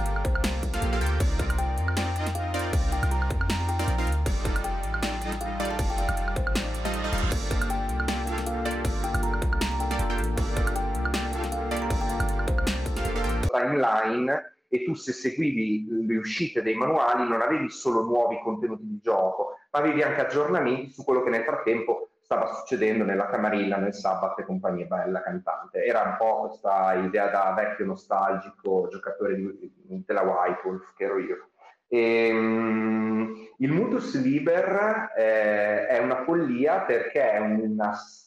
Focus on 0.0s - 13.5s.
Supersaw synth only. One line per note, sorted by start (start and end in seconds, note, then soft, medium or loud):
0.00 0.71 A#3 medium
0.00 0.71 F4 medium
0.00 0.71 G4 medium
0.00 0.71 A4 medium
0.00 0.71 D5 loud
0.74 0.90 A#3 medium
0.74 0.90 F4 medium
0.74 0.90 G4 medium
0.74 0.90 A4 medium
0.74 0.90 F5 loud
0.93 0.99 A#3 medium
0.93 0.99 F4 medium
0.93 0.99 G4 medium
0.93 0.99 A4 medium
0.93 0.99 F5 medium
1.01 1.18 A#3 medium
1.01 1.18 F4 medium
1.01 1.18 G4 medium
1.01 1.18 A4 medium
1.01 1.18 G5 loud
1.20 1.95 C4 medium
1.20 1.95 D#4 medium
1.20 1.95 F4 medium
1.20 1.95 A#4 medium
1.20 1.95 D5 loud
1.97 2.09 C4 medium
1.97 2.09 D#4 medium
1.97 2.09 F4 medium
1.97 2.09 A#4 medium
1.97 2.09 D5 loud
2.16 2.52 C4 medium
2.16 2.52 D#4 medium
2.16 2.52 F4 medium
2.16 2.52 A#4 medium
2.16 2.52 D#5 loud
2.54 2.71 C4 loud
2.54 2.71 D#4 medium
2.54 2.71 F4 medium
2.54 2.71 A#4 medium
2.54 2.71 D5 loud
2.73 3.77 D5 medium
3.79 3.90 C4 loud
3.79 3.90 D#4 medium
3.79 3.90 F4 medium
3.79 3.90 A#4 medium
3.79 3.90 D5 loud
3.98 4.09 C4 medium
3.98 4.09 D#4 medium
3.98 4.09 F4 medium
3.98 4.09 A#4 medium
3.98 4.09 F5 medium
4.26 5.00 G3 medium
4.26 5.00 D#4 medium
4.26 5.00 F4 medium
4.26 5.00 A4 medium
4.26 5.00 D5 loud
5.02 5.15 G3 medium
5.02 5.15 D#4 medium
5.02 5.15 F4 medium
5.02 5.15 A4 medium
5.02 5.15 D5 loud
5.21 5.58 G3 loud
5.21 5.58 D#4 medium
5.21 5.58 F4 medium
5.21 5.58 A4 medium
5.21 5.58 D#5 loud
5.60 5.77 G3 loud
5.60 5.77 D#4 medium
5.60 5.77 F4 medium
5.60 5.77 A4 medium
5.60 5.77 D5 loud
5.79 6.83 D#4 medium
6.85 7.02 G3 medium
6.85 7.02 D#4 medium
6.85 7.02 F4 medium
6.85 7.02 A4 medium
6.85 7.02 D#5 loud
7.04 7.11 G3 medium
7.04 7.11 D#4 medium
7.04 7.11 F4 medium
7.04 7.11 A4 medium
7.04 7.11 D#5 medium
7.13 7.30 G3 medium
7.13 7.30 D#4 medium
7.13 7.30 F4 medium
7.13 7.30 A4 medium
7.13 7.30 F5 loud
7.32 8.06 A#3 medium
7.32 8.06 F4 medium
7.32 8.06 G4 medium
7.32 8.06 A4 medium
7.32 8.06 D5 loud
8.08 8.21 A#3 medium
8.08 8.21 F4 medium
8.08 8.21 G4 medium
8.08 8.21 A4 medium
8.08 8.21 D5 loud
8.27 8.63 A#3 loud
8.27 8.64 F4 medium
8.27 8.63 G4 medium
8.27 8.63 A4 medium
8.27 8.63 F5 loud
8.66 8.83 A#3 loud
8.66 8.83 F4 medium
8.66 8.83 G4 medium
8.66 8.83 A4 medium
8.66 8.83 D5 loud
8.85 9.89 A#3 medium
8.85 9.89 F4 medium
8.85 9.89 G4 medium
8.85 9.89 A4 medium
8.85 9.89 D5 medium
9.91 10.02 A#3 loud
9.91 10.02 F4 medium
9.91 10.02 G4 medium
9.91 10.02 A4 medium
9.91 10.02 D5 loud
10.10 10.21 A#3 medium
10.10 10.21 F4 medium
10.10 10.21 G4 medium
10.10 10.21 A4 medium
10.10 10.21 G5 medium
10.37 11.12 A#3 medium
10.37 11.12 F4 medium
10.37 11.12 G4 medium
10.37 11.12 A4 medium
10.37 11.12 D5 loud
11.14 11.27 A#3 medium
11.14 11.26 F4 medium
11.14 11.26 G4 medium
11.14 11.27 A4 medium
11.14 11.27 D5 loud
11.33 11.69 A#3 medium
11.33 11.69 F4 medium
11.33 11.69 G4 medium
11.33 11.69 A4 medium
11.33 11.69 F5 loud
11.71 11.88 A#3 loud
11.71 11.88 F4 medium
11.71 11.88 G4 medium
11.71 11.88 A4 medium
11.71 11.88 D5 loud
11.90 12.94 A#3 medium
11.90 12.94 F4 medium
11.90 12.94 G4 medium
11.90 12.94 A4 medium
11.90 12.94 D5 loud
12.96 13.13 A#3 loud
12.96 13.13 F4 medium
12.96 13.13 G4 medium
12.96 13.13 A4 medium
12.96 13.13 F5 loud
13.16 13.22 A#3 medium
13.16 13.22 F4 medium
13.16 13.22 G4 medium
13.16 13.22 A4 medium
13.16 13.22 F5 medium
13.24 13.41 A#3 medium
13.24 13.41 F4 medium
13.24 13.41 G4 medium
13.24 13.41 A4 medium
13.24 13.41 G5 loud
13.43 13.49 C4 medium
13.43 13.49 D#4 medium
13.43 13.49 F4 medium
13.43 13.49 D5 loud